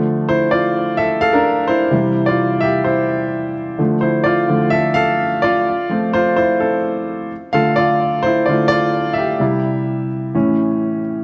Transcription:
<<
  \new Staff \with { instrumentName = "Grand piano" } { \time 4/4 \key d \minor \tempo 4 = 128 r8 <e' c''>8 <f' d''>4 <a' e''>8 <a' f''>16 <d' bes'>8. <e' c''>8~ | <e' c''>8. <f' d''>8. <g' e''>8 <e' c''>4. r8 | r8 <e' c''>8 <f' d''>4 <a' e''>8 <a' f''>4 <f' d''>8~ | <f' d''>4 <f' c''>8 <e' c''>8 <c' a'>4. r8 |
<a' f''>8 <f' d''>4 <e' c''>8 <f' d''>8 <f' d''>4 <g' e''>8~ | <g' e''>2.~ <g' e''>8 r8 | }
  \new Staff \with { instrumentName = "Grand piano" } { \clef bass \time 4/4 \key d \minor <d f a>4 r2. | <c e g>8 r2. r8 | <d f a>4. <d f a>8 r2 | r8 <f a c'>4. r2 |
<d a f'>4. r8 <d a>8 r4. | <c g e'>4. r8 <a, e cis'>8 r4. | }
>>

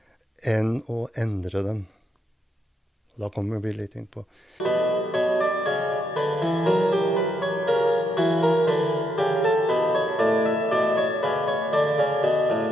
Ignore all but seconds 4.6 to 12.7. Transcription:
<<
  \new Staff \with { instrumentName = "Harpsichord" } { \time 4/4 \key b \phrygian \tempo 4 = 59 b'8 cis''16 d''16 cis''8 b'8 ais'16 g'16 b'16 cis''16 ais'8 fis'16 ais'16 | b'8 g'16 a'16 b'16 cis''16 d''16 e''16 d''16 cis''16 b'16 cis''16 d''4 | }
  \new Staff \with { instrumentName = "Harpsichord" } { \clef bass \time 4/4 \key b \phrygian b,8 b,8 cis8 d16 e16 fis4 cis8 e8 | d8 cis8 b,8 a,8 b,8 cis8 d16 cis16 b,16 a,16 | }
>>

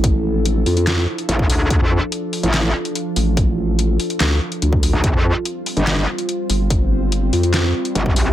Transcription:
<<
  \new Staff \with { instrumentName = "Ambient pad" } { \time 4/4 \key d \minor \tempo 4 = 144 << { <f d' a'>1~ | <f d' a'>1~ | <f d' a'>1 | <g c' c''>1~ |
<g c' c''>1 | } \\ { e'1 | f'1~ | f'1~ | f'1~ |
f'1 | } >> }
  \new Staff \with { instrumentName = "Wobble bass" } { \clef bass \time 4/4 \key d \minor a,,4. f,4 r4. | r2. r8 a,,8~ | a,,4. r8 d,8 r8 d,8 r8 | r2. r8 g,,8~ |
g,,4. f,4 r4. | }
  \new Staff \with { instrumentName = "Wobble bass" } { \clef bass \time 4/4 \key d \minor r2. a,,8 d,8 | d,16 f,8 r4 a,,8. r4. | r2. r8. d,16 | c,16 f,8 r4 g,,8. r4. |
r2. g,,8 c,8 | }
  \new DrumStaff \with { instrumentName = "Drums" } \drummode { \time 4/4 <hh bd>4 hh8 hho16 hh16 <hc hh sn>8. hh16 hh16 bd16 hho8 | <hh bd>4 hh8 hho16 hh16 <hc hh sn>8. hh16 hh8 hho8 | <hh bd>4 hh8 hho16 hh16 <hc hh sn>8. hh16 hh16 bd16 hho8 | <hh bd>4 hh8 hho16 hh16 <hc hh sn>8. hh16 hh8 hho8 |
<hh bd>4 hh8 hho16 hh16 <hc hh sn>8. hh16 hh16 bd16 hho8 | }
>>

